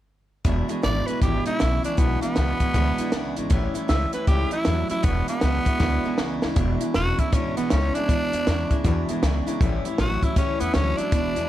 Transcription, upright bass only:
0.45 E1
0.70 muted upright bass stroke
0.84 G#1
1.09 muted upright bass stroke
1.22 G#1
1.47 muted upright bass stroke
1.61 B1
1.86 muted upright bass stroke
1.98 B1
2.24 muted upright bass stroke
2.37 C#2
2.74 D2
2.99 muted upright bass stroke
3.13 C#2
3.37 G#1
3.51 A1
3.75 muted upright bass stroke
3.89 C#2
4.13 muted upright bass stroke
4.28 C#2
4.53 muted upright bass stroke
4.67 E2
4.91 muted upright bass stroke
5.04 E1
5.29 muted upright bass stroke
5.43 C#2
5.66 muted upright bass stroke
5.80 D2
6.05 muted upright bass stroke
6.19 C#2
6.44 D2
6.57 E1
6.81 muted upright bass stroke
6.95 E1
7.19 muted upright bass stroke
7.33 G#1
7.57 B1
7.72 C#2
7.96 muted upright bass stroke
8.09 E2
8.33 E2
8.48 E2
8.71 muted upright bass stroke
8.85 E2
9.10 muted upright bass stroke
9.23 C#2
9.47 muted upright bass stroke
9.61 A1
9.85 muted upright bass stroke
9.98 A1
10.23 muted upright bass stroke
10.36 C#2
10.61 E2
10.75 D2
10.99 muted upright bass stroke
11.12 E1
11.37 E2

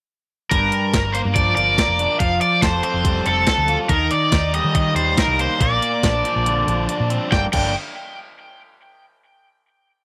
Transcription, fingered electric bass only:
0.51 G1
0.94 G1
1.25 G2
1.56 G1
1.88 F1
2.20 F1
2.62 F1
2.94 F1
3.26 F1
3.58 D2
3.89 D#2
4.32 D#2
4.64 D#3
4.95 D#2
5.28 C2
5.60 A#1
6.03 A#1
6.36 A#1
6.67 A#1
7.00 A#2
7.32 G1
7.54 G1

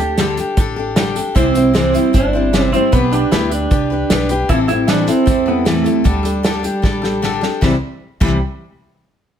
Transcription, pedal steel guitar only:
Already playing: G4
1.36 C4
1.75 C4
2.15 D4
2.62 C4
2.73 C4
2.93 B3
3.12 D4
3.32 E4
3.52 D4
4.50 E4
4.68 E4
4.89 D4
5.08 C4
5.48 B3
5.67 A3
6.07 G3
7.62 G3
8.23 G3

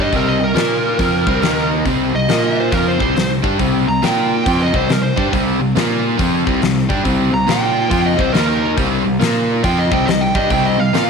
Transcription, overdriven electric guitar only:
Already playing: G3 D4 G4
0.13 C3 G3 C4
0.40 C3 G3
0.55 A#3 F4 A#4
0.99 F3 C4 F4
1.27 C3 G3 C4
1.42 D#3 A#3 D#4
1.86 C3 G3 C4
2.14 C3 G3
2.29 A#3 F4 A#4
2.72 F3 C4 F4
2.99 C3 G3 C4
3.16 C3 G3
3.43 G3 D4 G4
3.59 C3 G3 C4
3.87 C3 G3
4.02 A#3 F4 A#4
4.46 F3 C4 F4
4.73 C3 G3 C4
4.90 C3 G3
5.16 G3 D4 G4
5.32 C3 G3 C4
5.61 C3 G3
5.77 A#3 F4 A#4
6.18 F3 C4 F4
6.46 C3 G3 C4
6.62 C3 G3
6.89 G3 D4 G4
7.03 C3 G3 C4
7.31 C3 G3
7.47 A#3 F4 A#4
7.89 F3 C4 F4
8.17 C3 G3 C4
8.33 D#3 A#3 D#4
8.76 C3 G3 C4
9.04 C3 G3
9.20 A#3 F4 A#4
9.63 F3 C4 F4
9.91 C3 G3 C4
10.08 C3 G3
10.36 G3 D4 G4
10.50 C3 G3 C4
10.78 C3 G3
10.93 A#3 F4 A#4

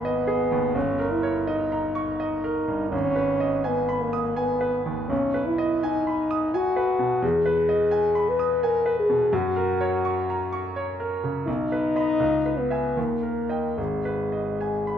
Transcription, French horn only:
0.04 B3
0.76 C#4
1.11 E4
1.47 D#4
2.91 C#4
3.66 B3
4.01 A#3
4.36 B3
5.09 C#4
5.46 E4
5.84 D#4
6.55 F#4
7.24 G#4
8.29 B4
8.64 A#4
8.99 G#4
9.34 F#4
11.47 D#4
12.59 B3
12.98 A#3
13.79 G#3

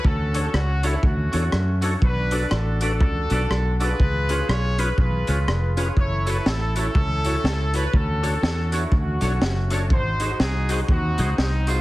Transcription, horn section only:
0.06 C#4 F#4 A4
0.55 F#4
0.85 E4
1.05 A3 C#4 F#4
2.04 D4 F#4 B4
2.54 A4
2.83 D4 F#4 A4
3.82 F4 G#4 B4
4.50 C#5
4.80 B4
4.99 F4 G#4 B4
5.98 E4 A4 C#5
6.28 B4
6.47 A4
6.78 C#4 E4 A4
7.75 B4
7.95 C#4 F#4 A4
8.76 E4
8.95 A3 C#4 F#4
9.92 D#4 F#4 C5
10.42 G#4
10.71 G#4
10.91 C4 D#4 F#4
11.41 D#4
11.70 G#3 B3 F4

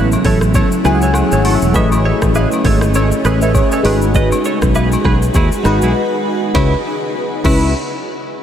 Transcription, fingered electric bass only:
Already playing: A1
0.25 A1
0.85 C#2
1.32 G#1
1.62 E1
1.75 A1
2.22 A1
2.65 G#1
3.25 A1
3.85 G#1
4.62 B1
5.05 B1
5.35 D#2
5.65 G#1
5.82 B1
6.55 C#2
7.45 C#2

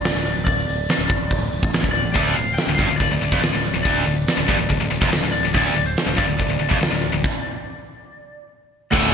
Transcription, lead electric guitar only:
Already playing: D5
0.45 D5
1.91 D5
2.12 D5
2.23 D5
2.34 F5
2.54 G5
2.74 F5
2.96 D5
3.83 D5
5.32 D5
5.54 D5
5.64 D5
5.86 C5
6.17 D5
8.92 G5

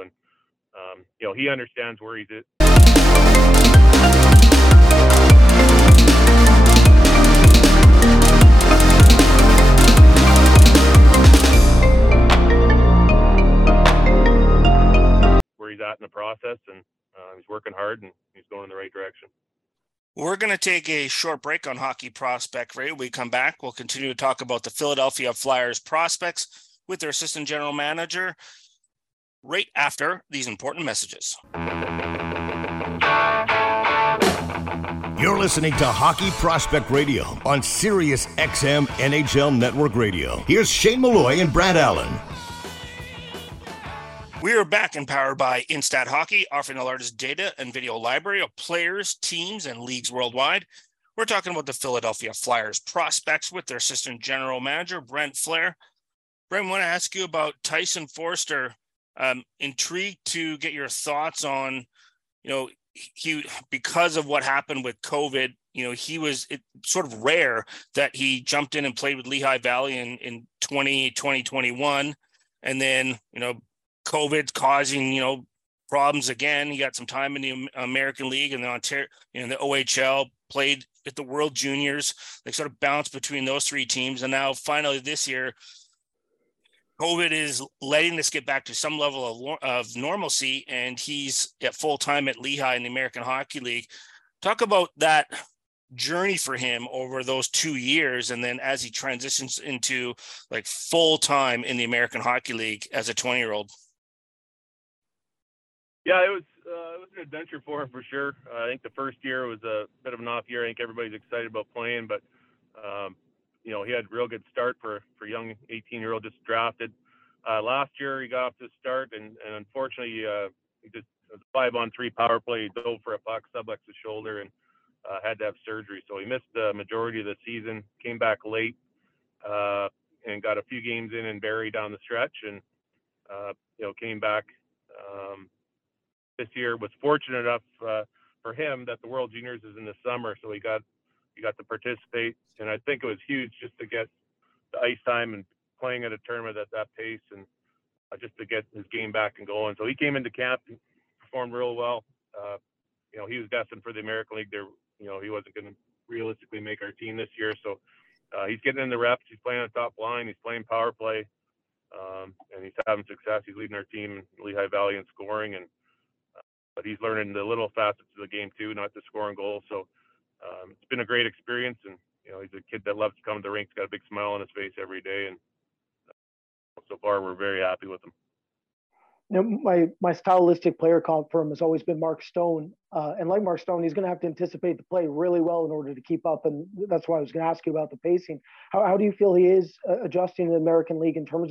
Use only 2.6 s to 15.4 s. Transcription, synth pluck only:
2.76 F4 F5
3.15 D4 D5
3.35 C4 C5
3.74 G4 G5
4.03 F4 F5
4.32 G4 G5
4.71 F4 F5
4.91 D#4 D#5
5.30 D4 D5
5.59 C4 C5
5.88 D4 D5
6.27 A#3 A#4
6.46 A3 A4
6.86 D#4 D#5
7.15 D4 D5
7.44 D#4 D#5
7.83 C4 C5
8.02 A#3 A#4
8.41 F4 F5
8.71 D#4 D#5
9.00 F4 F5
9.39 D4 D5
9.58 C4 C5
9.97 D#4 D#5
10.27 D4 D5
10.56 D#4 D#5
10.94 D4 D5
11.14 C4 C5
11.53 D5
11.83 C5
12.11 D5
12.50 A#4
12.70 A4
13.09 D#5
13.38 D5
13.67 D#5
14.06 C5
14.26 A#4
14.65 F5
14.94 D#5
15.23 F5

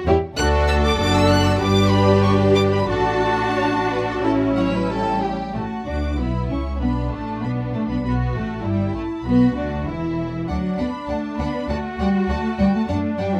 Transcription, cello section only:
0.07 G4
0.38 A4
1.61 G4
2.89 F#4
4.56 F#3
4.89 G3
5.54 A3
5.87 D4
6.19 B3
6.50 C#4
6.81 B3
7.12 A3
7.43 B3
7.74 A3
7.89 B3
8.04 B3
8.34 A3
8.65 G3
8.95 A3
9.26 B3
9.56 D3
9.87 E3
10.49 F#3
10.79 B3
11.10 A3
11.40 B3
11.70 A3
12.00 G3
12.30 A3
12.60 G3
12.75 A3
12.89 A3
13.18 G3
13.34 E3

